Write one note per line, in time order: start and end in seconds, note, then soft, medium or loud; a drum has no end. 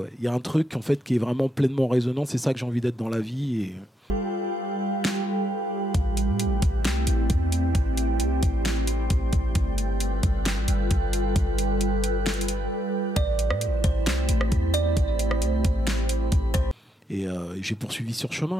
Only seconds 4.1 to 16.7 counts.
4.10 5.91 G3 medium
4.10 5.91 F4 medium
4.10 9.51 G4 medium
4.10 5.91 A4 medium
4.10 7.71 B4 medium
4.10 13.12 G5 medium
5.05 snare loud
5.94 6.30 A1 loud
5.94 13.13 G3 medium
5.94 9.52 A3 medium
5.94 9.52 C4 medium
5.94 9.52 E4 medium
5.94 kick loud
5.94 closed hi-hat medium
6.17 closed hi-hat medium
6.28 6.47 A2 loud
6.40 closed hi-hat medium
6.45 6.61 A1 loud
6.62 6.86 A1 loud
6.62 kick medium
6.62 closed hi-hat medium
6.85 7.06 C2 loud
6.85 snare loud
6.85 closed hi-hat medium
7.07 7.29 A1 loud
7.07 closed hi-hat medium
7.30 7.73 E2 loud
7.30 kick medium
7.30 closed hi-hat medium
7.52 closed hi-hat medium
7.75 8.22 A1 loud
7.75 9.54 C5 medium
7.75 kick loud
7.75 closed hi-hat medium
7.97 closed hi-hat medium
8.20 8.42 C2 loud
8.20 closed hi-hat medium
8.43 9.08 A1 loud
8.43 kick medium
8.43 closed hi-hat medium
8.65 snare loud
8.65 closed hi-hat medium
8.87 closed hi-hat medium
9.10 9.32 A1 loud
9.10 kick medium
9.10 closed hi-hat medium
9.33 9.54 A1 loud
9.33 kick medium
9.33 closed hi-hat medium
9.55 10.20 G1 loud
9.55 13.13 G3 medium
9.55 13.13 F4 medium
9.55 11.34 F4 medium
9.55 13.13 A4 medium
9.55 13.13 B4 medium
9.55 kick loud
9.55 closed hi-hat medium
9.78 closed hi-hat medium
10.00 closed hi-hat medium
10.23 10.58 G1 loud
10.23 kick medium
10.23 closed hi-hat medium
10.45 snare loud
10.45 closed hi-hat medium
10.57 10.68 A1 loud
10.68 10.90 G1 loud
10.68 closed hi-hat medium
10.91 11.34 G1 loud
10.91 kick medium
10.91 closed hi-hat medium
11.13 closed hi-hat medium
11.36 12.67 G1 loud
11.36 13.15 G4 medium
11.36 kick loud
11.36 closed hi-hat medium
11.58 closed hi-hat medium
11.81 closed hi-hat medium
12.04 closed hi-hat medium
12.26 snare loud
12.26 closed hi-hat soft
12.34 closed hi-hat medium
12.41 closed hi-hat medium
12.48 closed hi-hat medium
13.16 13.52 A1 loud
13.16 16.71 G3 medium
13.16 16.71 A3 medium
13.16 16.71 C4 medium
13.16 16.71 E4 medium
13.16 16.71 G4 medium
13.16 16.71 C5 medium
13.16 13.80 D5 loud
13.16 16.71 B5 loud
13.16 kick loud
13.16 closed hi-hat medium
13.39 closed hi-hat medium
13.50 13.68 A2 loud
13.50 cross-stick loud
13.61 closed hi-hat medium
13.67 13.83 A1 loud
13.84 14.08 A1 loud
13.84 14.70 C5 medium
13.84 kick medium
13.84 closed hi-hat medium
14.06 14.28 C2 loud
14.06 snare loud
14.06 closed hi-hat medium
14.29 14.51 A1 loud
14.29 closed hi-hat medium
14.41 cross-stick loud
14.52 14.95 E2 loud
14.52 kick medium
14.52 closed hi-hat medium
14.74 14.95 D5 medium
14.74 closed hi-hat medium
14.97 15.43 A1 loud
14.97 kick loud
14.97 closed hi-hat medium
15.19 closed hi-hat medium
15.31 cross-stick loud
15.42 15.63 C2 loud
15.42 closed hi-hat medium
15.65 16.29 A1 loud
15.65 kick medium
15.65 closed hi-hat medium
15.87 snare loud
15.87 closed hi-hat medium
16.09 closed hi-hat medium
16.32 16.54 A1 loud
16.32 kick medium
16.32 closed hi-hat medium
16.54 16.71 A1 loud
16.54 16.71 C5 medium
16.54 kick medium
16.54 closed hi-hat medium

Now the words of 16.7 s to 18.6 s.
et, j'ai poursuivi sur chemin.